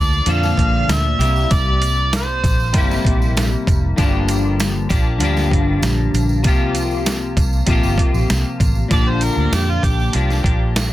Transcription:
Already playing: fingered electric bass D2, clean electric guitar F3 A#3 D4 A4, harmonica D5
0.13 tambourine
0.26 fingered electric bass F2, clean electric guitar A#2 D3 F3 A#3 D4 A4, closed hi-hat, tambourine
0.31 harmonica F5
0.43 snare, tambourine
0.57 fingered electric bass A#1, kick, closed hi-hat
0.88 fingered electric bass D2, harmonica E5, snare, closed hi-hat, tambourine
1.19 fingered electric bass C2, clean electric guitar A#3 E4 G4, closed hi-hat, tambourine
1.23 clean electric guitar C3 G3
1.36 tambourine
1.51 fingered electric bass C2, harmonica D5, kick, closed hi-hat, tambourine
1.82 closed hi-hat, tambourine
2.13 harmonica C5, snare, closed hi-hat, tambourine
2.44 fingered electric bass A#1, kick, closed hi-hat, tambourine
2.60 tambourine
2.73 fingered electric bass G1, clean electric guitar C3 G3 A#3, kick, closed hi-hat, tambourine
2.77 clean electric guitar E4 G4
2.91 snare, tambourine
3.04 fingered electric bass A#1, kick, closed hi-hat
3.22 tambourine
3.37 snare, closed hi-hat, tambourine
3.67 fingered electric bass F1, kick, closed hi-hat, tambourine
3.96 fingered electric bass G1, clean electric guitar G2 D3 F3 A#3 D4 G4, kick, closed hi-hat, tambourine
4.28 closed hi-hat, tambourine
4.60 snare, closed hi-hat, tambourine
4.89 fingered electric bass A#1, clean electric guitar F3 A#3 D4 G4, kick, closed hi-hat, tambourine
5.19 fingered electric bass D2, clean electric guitar G2 D3 F3 A#3, closed hi-hat, tambourine
5.23 clean electric guitar D4 G4
5.37 snare, tambourine
5.51 fingered electric bass G1, kick, closed hi-hat
5.82 fingered electric bass A#1, snare, closed hi-hat, tambourine
6.13 fingered electric bass A#1, closed hi-hat, tambourine
6.29 tambourine
6.43 fingered electric bass C2, clean electric guitar C3 F3 A#3 F4, kick, closed hi-hat, tambourine
6.48 clean electric guitar G4
6.75 closed hi-hat, tambourine
6.91 tambourine
7.06 snare, closed hi-hat, tambourine
7.37 fingered electric bass C2, kick, closed hi-hat, tambourine
7.53 tambourine
7.66 fingered electric bass A#1, clean electric guitar C3 F3 A#3, kick, closed hi-hat, tambourine
7.70 clean electric guitar F4 G4
7.83 fingered electric bass G1, tambourine
7.98 kick, closed hi-hat
8.14 fingered electric bass A#1, tambourine
8.30 fingered electric bass C2, snare, closed hi-hat, tambourine
8.60 fingered electric bass A1, kick, closed hi-hat, tambourine
8.75 tambourine
8.88 fingered electric bass A#1, clean electric guitar A#2 D3 F3 A#3, kick, closed hi-hat, tambourine
8.93 clean electric guitar D4 G4, harmonica D5
9.09 harmonica C5
9.21 harmonica A#4, closed hi-hat, tambourine
9.37 fingered electric bass D2
9.52 fingered electric bass F2, harmonica G4, snare, closed hi-hat, tambourine
9.70 harmonica F4
9.83 fingered electric bass A#1, harmonica G4, kick, closed hi-hat, tambourine
10.00 tambourine
10.13 fingered electric bass C2, clean electric guitar F3 A#3 D4 G4, closed hi-hat, tambourine
10.30 snare, tambourine
10.43 fingered electric bass A#1, clean electric guitar F3 A#3 D4 G4, kick, closed hi-hat
10.76 snare, closed hi-hat, tambourine

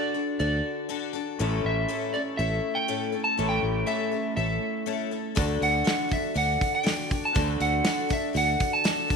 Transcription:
Already playing: twelve-string acoustic guitar D3 D4 F#4 A4, clean electric guitar D3 D4 F#4 A4, electric slide guitar D5
0.14 twelve-string acoustic guitar D4 F#4 A4
0.39 fingered electric bass D2, twelve-string acoustic guitar D3 D4 F#4 A4, electric slide guitar D5
0.89 twelve-string acoustic guitar D3 D4 F#4 A4
1.13 twelve-string acoustic guitar D4 F#4 A4
1.39 fingered electric bass A1, twelve-string acoustic guitar A2 A3 C#4 E4 A4
1.65 fingered electric bass A1, electric slide guitar E5
1.88 twelve-string acoustic guitar A2 A3 C#4 E4 A4
2.14 twelve-string acoustic guitar C#4 E4 A4, electric slide guitar D5
2.37 fingered electric bass A1, twelve-string acoustic guitar A3 C#4 E4 A4, electric slide guitar E5
2.75 electric slide guitar G5
2.88 twelve-string acoustic guitar A2 A3 C#4 E4 A4
3.12 twelve-string acoustic guitar C#4 E4 A4
3.24 electric slide guitar A5
3.37 fingered electric bass A1, twelve-string acoustic guitar A2 A3 C#4 E4 A4
3.49 electric slide guitar G5
3.63 fingered electric bass A1
3.86 twelve-string acoustic guitar A2 A3 C#4 E4 A4, electric slide guitar E5
4.12 twelve-string acoustic guitar C#4 E4 A4
4.37 fingered electric bass A1, twelve-string acoustic guitar A3 C#4 E4 A4, electric slide guitar E5
4.86 twelve-string acoustic guitar A2 A3 C#4 E4 A4
5.11 twelve-string acoustic guitar C#4 E4 A4
5.35 fingered electric bass D2, twelve-string acoustic guitar D3 D4 F#4 A4, kick, open hi-hat
5.61 fingered electric bass D2, electric slide guitar F#5, open hi-hat
5.84 twelve-string acoustic guitar D3 D4 F#4 A4, snare, open hi-hat
6.09 twelve-string acoustic guitar D4 F#4 A4, electric slide guitar E5, kick, open hi-hat
6.34 fingered electric bass D2, twelve-string acoustic guitar D3 D4 F#4 A4, electric slide guitar F#5, open hi-hat
6.61 kick, open hi-hat
6.75 electric slide guitar G5
6.83 twelve-string acoustic guitar D3 D4 F#4 A4, snare, open hi-hat
7.10 twelve-string acoustic guitar D4 F#4 A4, kick, open hi-hat
7.25 electric slide guitar A5
7.34 fingered electric bass D2, twelve-string acoustic guitar D3 D4 F#4 A4, kick, open hi-hat
7.60 fingered electric bass D2, electric slide guitar F#5, open hi-hat
7.84 twelve-string acoustic guitar D3 D4 F#4 A4, snare, open hi-hat
8.09 twelve-string acoustic guitar D4 F#4 A4, kick, open hi-hat
8.13 electric slide guitar E5
8.33 fingered electric bass D2, twelve-string acoustic guitar D3 D4 F#4 A4, open hi-hat
8.37 electric slide guitar F#5
8.60 kick, open hi-hat
8.73 electric slide guitar A5
8.84 twelve-string acoustic guitar D3 D4 F#4 A4, snare, open hi-hat
9.08 twelve-string acoustic guitar D4 F#4 A4, kick, open hi-hat

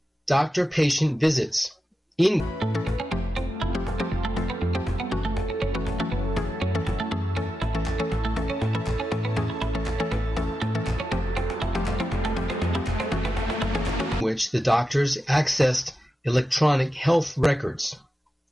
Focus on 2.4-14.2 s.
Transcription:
Already playing: synth pluck E3 A3 C#4 F#4, analog synth pad C#4 E4 B4
2.62 fm bass A2, clean electric guitar A3, cajon slap
2.75 synth pluck E3 A3 C#4 A4
2.87 fm bass A1, muted clean electric guitar stroke, cajon bass, cajon slap
3.00 clean electric guitar C#4
3.11 fm bass F1, synth pluck F3 A3 C4 G4, analog synth pad G3 A3 C4 F4 A4, clean electric guitar C4
3.36 clean electric guitar C4, cajon bass, cajon slap
3.62 fm bass F1, clean electric guitar E4, cajon slap
3.75 synth pluck F3 A3 C4 G4, muted clean electric guitar stroke
3.87 cajon bass, cajon slap
4.00 synth pluck F3 A3 C4 G4, clean electric guitar C4
4.12 fm bass F1, muted clean electric guitar stroke
4.25 clean electric guitar A3
4.36 synth pluck F3 A3 C4 A4, cajon bass, cajon slap
4.50 clean electric guitar B3
4.62 fm bass F2, muted clean electric guitar stroke, cajon slap
4.75 synth pluck F3 A3 C4 G4, clean electric guitar C4
4.87 fm bass F1, cajon bass, cajon slap
5.00 clean electric guitar B3
5.11 fm bass F#1, synth pluck E3 A3 C#4 F#4, analog synth pad F#3 C#4 E4, muted clean electric guitar stroke
5.25 clean electric guitar A3
5.37 cajon bass, cajon slap
5.50 muted clean electric guitar stroke
5.62 fm bass F#1, clean electric guitar C#4, cajon slap
5.75 synth pluck E3 A3 C#4 F#4, clean electric guitar B3
5.87 muted clean electric guitar stroke, cajon bass, cajon slap
6.00 synth pluck E3 A3 C#4 F#4, clean electric guitar A3
6.12 fm bass F#1, clean electric guitar B3, cajon slap
6.36 synth pluck E3 A3 C#4 G#4, cajon bass, cajon slap
6.62 fm bass F#2, clean electric guitar C#4, cajon slap
6.75 synth pluck E3 A3 C#4 A4
6.87 fm bass F#1, muted clean electric guitar stroke, cajon bass, cajon slap
7.00 clean electric guitar A3
7.11 fm bass F#2, synth pluck E3 A3 C#4 G#4, clean electric guitar A3
7.36 synth pluck E3 A3 C#4 A4, analog synth pad C#4, clean electric guitar C#4, cajon bass, cajon slap, riser
7.62 fm bass A1, clean electric guitar E4, cajon slap
7.75 synth pluck E3 A3 C#4 A4, muted clean electric guitar stroke
7.86 cajon bass, cajon slap, clap
7.99 synth pluck E3 A3 C#4 A4, clean electric guitar C#4
8.12 fm bass A1, muted clean electric guitar stroke, cajon slap
8.25 clean electric guitar A3
8.36 synth pluck E3 A3 C#4 A4, cajon bass, cajon slap
8.50 clean electric guitar C#4
8.62 fm bass A2, muted clean electric guitar stroke, cajon slap
8.75 synth pluck E3 A3 C#4 A4, clean electric guitar E4
8.87 fm bass A1, cajon bass, cajon slap, clap
9.00 clean electric guitar C#4
9.12 fm bass A2, synth pluck E3 A3 C#4 A4, muted clean electric guitar stroke, cajon slap
9.25 clean electric guitar B3
9.36 synth pluck E3 A3 C#4 G#4, cajon bass, cajon slap
9.50 muted clean electric guitar stroke, cajon slap
9.62 fm bass A1, clean electric guitar E4, cajon slap
9.75 synth pluck E3 A3 C#4 A4, clean electric guitar C#4
9.86 muted clean electric guitar stroke, cajon bass, cajon slap, clap
10.00 synth pluck E3 A3 C#4 A4, clean electric guitar C#4, cajon slap
10.12 fm bass A1, clean electric guitar B3, cajon slap
10.25 cajon slap
10.37 synth pluck E3 A3 C#4 A4, cajon bass, cajon slap
10.50 cajon slap
10.62 fm bass A2, clean electric guitar A3, cajon slap
10.75 synth pluck E3 A3 C#4 A4, cajon slap
10.87 fm bass A1, muted clean electric guitar stroke, cajon bass, cajon slap, clap
11.00 clean electric guitar C#4, cajon slap
11.11 fm bass F1, synth pluck F3 A3 C4 G4, analog synth pad G3 A3 C4 F4, clean electric guitar C4, cajon slap
11.25 cajon slap
11.37 clean electric guitar C4, cajon bass, cajon slap
11.50 cajon slap
11.62 fm bass F1, clean electric guitar E4, cajon slap
11.75 synth pluck F3 A3 C4 G4, muted clean electric guitar stroke, cajon slap
11.86 cajon bass, cajon slap, clap
12.00 synth pluck F3 A3 C4 E4, clean electric guitar C4, cajon slap
12.12 fm bass F1, muted clean electric guitar stroke, cajon slap
12.25 clean electric guitar A3, cajon slap
12.36 synth pluck F3 A3 C4 G4, cajon bass, cajon slap
12.50 clean electric guitar C4, cajon slap
12.62 fm bass F2, muted clean electric guitar stroke, cajon slap
12.75 synth pluck F3 A3 C4 G4, clean electric guitar E4, cajon slap
12.87 fm bass F1, cajon bass, cajon slap, clap
13.00 clean electric guitar C4, cajon slap
13.12 fm bass F#1, synth pluck E3 A3 C#4 F#4, analog synth pad F#3 C#4 E4, muted clean electric guitar stroke, cajon slap
13.25 clean electric guitar B3, cajon slap
13.37 cajon bass, cajon slap
13.50 muted clean electric guitar stroke, cajon slap
13.62 fm bass F#1, clean electric guitar E4, cajon slap
13.75 synth pluck E3 A3 C#4 G#4, clean electric guitar C#4, cajon slap
13.86 muted clean electric guitar stroke, cajon bass, cajon slap, clap
14.00 synth pluck E3 A3 C#4 F#4, clean electric guitar C#4, cajon slap
14.12 fm bass F#1, clean electric guitar B3, cajon slap

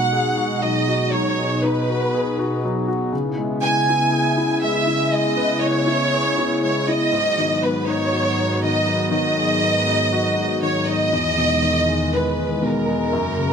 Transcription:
Already playing: grand piano B2 F#3 D#4 F#4, analog synth pad B2 G#3 D#4, violin section F#5
0.12 grand piano G#4
0.38 grand piano F#4
0.61 grand piano F#3, violin section D#5
0.88 grand piano F#4
1.11 grand piano F#3, analog synth pad B3, violin section C#5
1.39 grand piano G#4
1.62 grand piano D#4, violin section B4
1.90 grand piano F#4
2.15 grand piano G#4
2.39 grand piano F#4
2.65 grand piano F#3
2.88 grand piano F#4
3.13 grand piano C#3, analog synth pad C#3 B3 E4
3.38 grand piano G#3
3.63 grand piano B3, violin section G#5
3.90 grand piano E4
4.13 grand piano G#4
4.38 grand piano E4
4.63 grand piano G#3, violin section E5
4.87 grand piano E4
5.12 grand piano G#3, analog synth pad B3, violin section D#5
5.37 grand piano B4
5.61 grand piano B3, violin section C#5
5.87 grand piano E4
6.14 grand piano G#4
6.38 grand piano E4
6.63 grand piano G#3, violin section C#5
6.88 grand piano E4, violin section D#5
7.12 grand piano G#2, analog synth pad G#2 F#3 B3
7.37 grand piano D#3
7.63 grand piano B3, violin section B4
7.87 grand piano D#4, violin section C#5
8.13 grand piano F#4
8.38 grand piano D#4
8.63 grand piano D#3, violin section D#5
8.86 grand piano D#4
9.11 grand piano D#3, violin section D#5
9.37 grand piano G#4
9.62 grand piano B3
9.87 grand piano D#4
10.12 grand piano F#4
10.37 grand piano D#4
10.62 grand piano D#3, violin section C#5
10.88 grand piano D#4, violin section D#5
11.13 grand piano E2, analog synth pad E2 D#3 G#3
11.38 grand piano B2
11.62 grand piano D#3
11.89 grand piano G#3
12.14 grand piano B3, violin section B4
12.39 grand piano G#3
12.62 grand piano B2, violin section A#4
12.89 grand piano G#3
13.13 grand piano F#2, analog synth pad F#2 C#3 A#3
13.37 grand piano C#3

